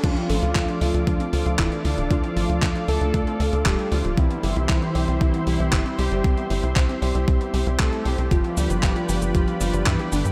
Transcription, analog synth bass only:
\new Staff \with { instrumentName = "Analog synth bass" } { \clef bass \time 4/4 \key d \dorian \tempo 4 = 116 d,16 r16 a,,16 d,16 d,16 r16 d,16 d,16 d,16 r16 d,16 d,16 d,,16 r16 d,16 d,,16 | d,16 r16 a,,16 d,16 d,16 r16 d,16 d,16 d,16 r16 d,16 d,16 d,,16 r16 d,16 d,,16 | c,16 r16 g,,16 c,16 c,16 r16 c,16 c,16 c,16 r16 c,16 c,16 g,,16 r16 c,16 g,,16 | c,16 r16 g,,16 c,16 c,16 r16 c,16 c,16 c,16 r16 c,16 c,16 c,16 r16 c,16 c,16 |
g,,16 r16 d,16 g,,16 g,,16 r16 g,,16 g,,16 g,,16 r16 g,,16 g,,16 g,16 r16 g,,16 g,16 | }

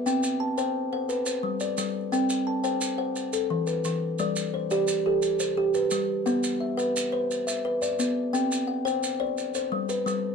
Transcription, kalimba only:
\new Staff \with { instrumentName = "Kalimba" } { \time 12/8 \key g \major \tempo 4. = 116 << { g''4 a''8 g''4 fis''8 b'8 c''4 d''4. | g''4 a''8 g''4 fis''4 a'4 b'4. | d''4 c''8 d''4 a'4 c''4 b'4. | fis''4 e''8 fis''4 c''4 e''4 d''4. |
g''4 fis''8 g''4 d''4 c''4 b'4. | } \\ { c'4 r8 c''4 c''8 r4 g4 g4 | c'4 r8 c''4 c''8 r4 e4 e4 | g4 r8 g'4 g'4 r8 g'4 g4 | b4 r8 b'4 b'4 r8 b'4 b4 |
c'4 r8 c''4 c''8 r4 g4 g4 | } >> }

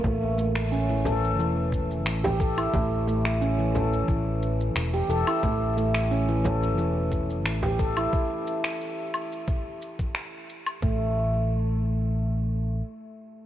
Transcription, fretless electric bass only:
\new Staff \with { instrumentName = "Fretless electric bass" } { \clef bass \time 4/4 \tempo 4 = 89 a,,2 e,,4 a,,4 | a,,2 a,,4 e,,8 e,,8 | a,,2 e,,4 a,,4 | r1 |
a,,2. r4 | }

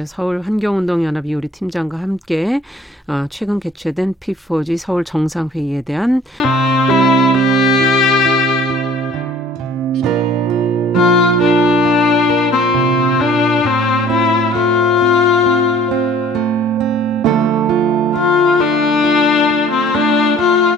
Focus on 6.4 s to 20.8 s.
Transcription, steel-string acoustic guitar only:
\new Staff \with { instrumentName = "Steel-string acoustic guitar" } { \time 4/4 \key f \major \tempo 4 = 67 << { r8 c'8 c'8 e'8 e'8 e'4. | <f d' f' bes'>8 f'8 d'8 bes'8 f'8 bes'4. | r8 c'8 a8 c'8 c'8 c'8 a8 c'8 | <f a f' a'>8 f'8 a8 a'8 f'8 a'8 a8 a8 | } \\ { c2. d8 c8 | bes,2. c8 bes,8 | a,1 | d1 | } >> }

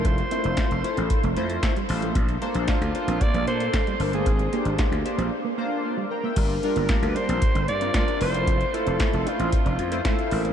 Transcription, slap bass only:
\new Staff \with { instrumentName = "Slap bass" } { \clef bass \time 4/4 \key f \major \tempo 4 = 114 f,,8 r16 f,,16 r16 f,,16 r16 a,,16 r16 f,,16 f,8 r8 a,,8 | bes,,8 r16 bes,,16 r16 d,16 r16 bes,,16 r16 bes,,16 bes,8 r8 g,,8 | aes,,8 r16 aes,,16 r16 d,16 r16 bes,,16 r2 | g,,8 r16 g,,16 r16 d,16 r16 bes,,16 r16 g,,16 g,8 r8 f,,8~ |
f,,8 r16 f,,16 r16 f,,16 r16 a,,16 r16 f,,16 f,8 r8 a,,8 | }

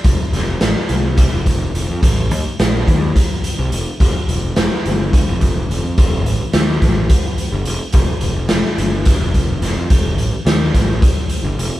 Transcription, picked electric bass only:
\new Staff \with { instrumentName = "Picked electric bass" } { \clef bass \time 7/8 \key f \mixolydian \tempo 4 = 107 f,,16 r16 f,,8 a,,16 r16 c,8. f,,8. f,,16 f,16 | a,,8 ees,16 r16 bes,,8 ees,8 r8. c,16 f,,16 r16 | f,,16 r16 f,,8 f,,16 r16 g,,8. f,,8. f,,16 f,16 | f,,8 a,,16 r16 ees,8 a,,8 r8. g,,16 f,,16 r16 |
f,,16 r16 f,,8 f,,16 r16 g,,8. f,,8. f,,16 f,16 | f,,8 a,,16 r16 ees,8 a,,8 r8. g,,16 f,,16 r16 | }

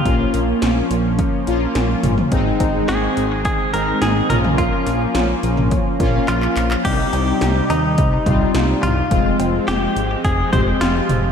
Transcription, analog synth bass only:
\new Staff \with { instrumentName = "Analog synth bass" } { \clef bass \time 4/4 \key bes \dorian \tempo 4 = 106 bes,,8 bes,,8 bes,,8 bes,,8. r16 bes,,8 bes,,8 g,,8 | aes,,8 aes,,8 aes,,8 aes,,8. r16 aes,,8 aes,,8 bes,,8~ | bes,,8 bes,,8 bes,,8 bes,,8. r16 bes,,8 bes,,8 bes,,8 | c,8 c,8 c,8 ees,8 c,8 c,8 c,8 c,8 |
f,,8 f,,8 f,,8 aes,,8 f,,8 f,,8 f,,8 f,,8 | }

